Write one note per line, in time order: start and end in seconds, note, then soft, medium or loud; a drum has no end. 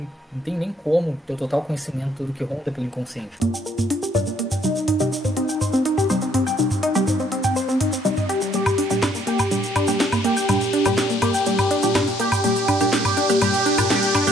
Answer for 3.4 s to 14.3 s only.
3.40 4.12 A#2 loud
3.40 4.12 G3 medium
3.40 3.53 A#3 loud
3.40 4.12 D4 loud
3.40 4.54 F4 loud
3.40 mid tom medium
3.40 open hi-hat medium
3.40 riser medium
3.54 3.63 G5 medium
3.54 shaker medium
3.66 3.78 A#4 medium
3.66 shaker medium
3.78 3.87 A#3 loud
3.78 mid tom medium
3.78 shaker soft
3.90 4.02 D4 loud
3.90 open hi-hat loud
4.03 4.12 G4 loud
4.03 shaker medium
4.15 4.61 A#2 medium
4.15 4.61 G3 medium
4.15 4.61 D4 loud
4.15 4.24 A#4 medium
4.15 mid tom medium
4.15 shaker medium
4.26 4.33 A#3 medium
4.26 shaker soft
4.39 4.48 A#3 loud
4.39 open hi-hat medium
4.51 4.61 G5 medium
4.51 mid tom medium
4.51 shaker medium
4.63 4.97 C3 medium
4.63 4.97 G3 medium
4.63 4.75 G3 medium
4.63 4.97 D#4 medium
4.63 5.27 D#4 loud
4.63 shaker medium
4.76 shaker soft
4.88 5.00 D#4 loud
4.88 mid tom medium
4.88 open hi-hat loud
5.00 6.07 C3 loud
5.00 6.07 G3 medium
5.00 6.07 D#4 loud
5.00 5.09 G4 loud
5.00 shaker medium
5.12 5.24 D#4 medium
5.12 shaker medium
5.24 5.30 C4 medium
5.24 mid tom medium
5.24 shaker soft
5.37 5.48 C4 loud
5.37 6.25 D#4 loud
5.37 open hi-hat medium
5.49 5.58 G5 medium
5.49 shaker medium
5.61 5.73 C5 medium
5.61 mid tom medium
5.61 shaker medium
5.73 5.83 C4 loud
5.73 shaker soft
5.85 5.97 D#4 loud
5.85 open hi-hat loud
5.98 6.07 G4 loud
5.98 mid tom medium
5.98 shaker medium
6.10 6.56 C3 loud
6.10 6.56 G3 medium
6.10 6.56 D#4 loud
6.10 6.19 C5 medium
6.10 shaker medium
6.21 6.28 C4 medium
6.21 shaker soft
6.34 6.44 C4 loud
6.34 mid tom medium
6.34 open hi-hat medium
6.47 6.56 G5 medium
6.47 shaker medium
6.58 6.92 C3 medium
6.58 6.92 G3 medium
6.58 6.70 G3 medium
6.58 6.92 D#4 medium
6.58 shaker medium
6.71 mid tom medium
6.71 shaker soft
6.83 6.95 D#4 loud
6.83 open hi-hat loud
6.95 8.02 C3 loud
6.95 8.02 G3 medium
6.95 8.02 D#4 loud
6.95 7.05 G4 loud
6.95 shaker medium
7.07 8.44 C4 loud
7.07 7.19 D#4 medium
7.07 mid tom medium
7.07 shaker medium
7.20 7.25 C4 medium
7.20 shaker soft
7.32 7.43 C4 loud
7.32 open hi-hat medium
7.44 7.53 G5 medium
7.44 mid tom medium
7.44 shaker medium
7.56 7.68 C5 medium
7.56 shaker medium
7.68 7.78 C4 medium
7.68 shaker soft
7.81 7.92 D#4 medium
7.81 mid tom medium
7.81 open hi-hat loud
7.93 7.98 C4 medium
7.93 shaker medium
8.05 8.51 C3 loud
8.05 8.51 G3 medium
8.05 8.14 G3 medium
8.05 8.51 D#4 loud
8.05 shaker medium
8.17 8.26 D#5 medium
8.17 mid tom medium
8.17 shaker soft
8.29 8.41 G4 loud
8.29 open hi-hat medium
8.41 8.52 G3 medium
8.41 shaker medium
8.53 8.87 A#2 medium
8.53 8.87 G3 medium
8.53 8.65 G3 medium
8.53 8.87 D4 medium
8.53 9.17 G4 loud
8.53 closed hi-hat medium
8.53 shaker medium
8.66 closed hi-hat soft
8.66 mid tom loud
8.66 low woodblock medium
8.66 shaker soft
8.78 8.90 D4 medium
8.78 open hi-hat loud
8.90 9.49 A#2 medium
8.90 9.49 G3 medium
8.90 9.49 D4 loud
8.90 9.00 G4 medium
8.90 closed hi-hat soft
8.90 shaker medium
9.02 9.14 D4 medium
9.02 snare loud
9.02 closed hi-hat medium
9.02 mid tom medium
9.02 low woodblock medium
9.02 shaker medium
9.15 9.20 A#3 medium
9.15 closed hi-hat soft
9.15 shaker soft
9.27 9.39 A#3 medium
9.27 9.49 G4 medium
9.27 open hi-hat medium
9.39 9.48 G5 medium
9.39 closed hi-hat soft
9.39 mid tom medium
9.39 low woodblock medium
9.39 shaker medium
9.51 9.85 A#2 medium
9.51 9.63 G3 medium
9.51 9.85 G3 medium
9.51 9.85 D4 medium
9.51 10.15 G4 medium
9.51 closed hi-hat medium
9.51 shaker medium
9.63 closed hi-hat soft
9.63 shaker soft
9.76 9.87 D4 loud
9.76 mid tom loud
9.76 open hi-hat loud
9.76 low woodblock medium
9.87 10.47 A#2 medium
9.87 10.47 G3 medium
9.87 10.47 D4 loud
9.87 9.97 G4 medium
9.87 closed hi-hat soft
9.87 shaker medium
10.00 10.12 D4 medium
10.00 snare loud
10.00 closed hi-hat medium
10.00 shaker medium
10.12 10.18 A#3 medium
10.12 closed hi-hat soft
10.12 mid tom loud
10.12 low woodblock medium
10.12 shaker soft
10.24 10.36 A#3 medium
10.24 10.47 G4 medium
10.24 open hi-hat medium
10.37 10.46 G5 medium
10.37 closed hi-hat soft
10.37 shaker medium
10.49 10.83 A#2 medium
10.49 10.61 G3 medium
10.49 10.83 G3 medium
10.49 10.83 D4 medium
10.49 11.12 G4 loud
10.49 closed hi-hat medium
10.49 mid tom medium
10.49 low woodblock medium
10.49 shaker medium
10.61 closed hi-hat soft
10.61 shaker soft
10.73 10.85 D4 loud
10.73 open hi-hat loud
10.85 11.44 A#2 medium
10.85 11.44 G3 medium
10.85 11.44 D4 loud
10.85 10.95 G4 loud
10.85 closed hi-hat soft
10.85 mid tom loud
10.85 low woodblock medium
10.85 shaker medium
10.98 11.09 D4 medium
10.98 snare loud
10.98 closed hi-hat medium
10.98 shaker medium
11.10 11.15 A#3 medium
11.10 closed hi-hat soft
11.10 shaker soft
11.22 11.34 A#3 medium
11.22 11.44 G4 medium
11.22 mid tom loud
11.22 open hi-hat medium
11.22 low woodblock medium
11.34 11.43 G5 medium
11.34 closed hi-hat soft
11.34 shaker medium
11.46 11.80 A#2 medium
11.46 11.58 G3 medium
11.46 11.80 G3 medium
11.46 11.80 D4 medium
11.46 12.10 G4 loud
11.46 closed hi-hat medium
11.46 shaker medium
11.58 closed hi-hat soft
11.58 mid tom loud
11.58 low woodblock medium
11.58 shaker soft
11.71 11.82 D4 loud
11.71 open hi-hat loud
11.83 12.42 A#2 loud
11.83 12.42 G3 medium
11.83 12.42 D4 loud
11.83 11.92 G4 loud
11.83 closed hi-hat soft
11.83 shaker medium
11.95 12.07 D4 medium
11.95 snare loud
11.95 closed hi-hat medium
11.95 mid tom medium
11.95 low woodblock medium
11.95 shaker medium
12.07 12.13 A#3 medium
12.07 closed hi-hat soft
12.07 shaker soft
12.19 12.31 A#3 loud
12.19 12.42 G4 medium
12.19 open hi-hat medium
12.32 12.41 G5 medium
12.32 closed hi-hat soft
12.32 mid tom loud
12.32 low woodblock medium
12.32 shaker medium
12.44 12.78 A#2 medium
12.44 12.56 G3 medium
12.44 12.78 G3 medium
12.44 12.78 D4 medium
12.44 12.91 G4 loud
12.44 closed hi-hat medium
12.44 shaker medium
12.56 closed hi-hat soft
12.56 shaker soft
12.68 12.80 D4 loud
12.68 mid tom loud
12.68 open hi-hat loud
12.68 low woodblock medium
12.81 12.91 A#2 loud
12.81 12.91 G3 medium
12.81 12.91 D4 loud
12.81 12.90 G4 loud
12.81 closed hi-hat soft
12.81 shaker medium
12.93 13.26 A#2 medium
12.93 13.04 G3 medium
12.93 13.26 G3 medium
12.93 13.26 D4 medium
12.93 13.40 G4 loud
12.93 snare loud
12.93 closed hi-hat medium
12.93 shaker medium
13.05 closed hi-hat soft
13.05 mid tom medium
13.05 low woodblock soft
13.05 shaker soft
13.17 13.29 D4 loud
13.17 open hi-hat medium
13.29 13.40 A#2 loud
13.29 13.40 G3 medium
13.29 13.40 D4 loud
13.29 13.39 G4 loud
13.29 closed hi-hat soft
13.29 shaker medium
13.42 13.75 A#2 medium
13.42 13.53 G3 medium
13.42 13.75 G3 medium
13.42 13.75 D4 medium
13.42 13.88 G4 loud
13.42 closed hi-hat medium
13.42 mid tom loud
13.42 low woodblock medium
13.42 shaker medium
13.54 closed hi-hat soft
13.54 shaker soft
13.66 13.78 D4 loud
13.66 open hi-hat loud
13.78 13.88 A#2 loud
13.78 13.88 G3 medium
13.78 13.88 D4 loud
13.78 13.87 G4 loud
13.78 closed hi-hat soft
13.78 mid tom loud
13.78 low woodblock medium
13.78 shaker medium
13.90 14.24 A#2 medium
13.90 14.02 G3 medium
13.90 14.24 G3 medium
13.90 14.24 D4 medium
13.90 14.31 G4 loud
13.90 snare loud
13.90 closed hi-hat medium
13.90 shaker medium
14.02 closed hi-hat soft
14.02 shaker soft
14.15 14.26 D4 loud
14.15 mid tom medium
14.15 open hi-hat medium
14.15 low woodblock medium
14.27 14.31 A#2 loud
14.27 14.31 G3 medium
14.27 14.31 D4 loud
14.27 14.31 G4 loud
14.27 closed hi-hat soft
14.27 shaker medium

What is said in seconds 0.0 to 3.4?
não tem nem como ter o total conhecimento do que ronda pelo inconsciente.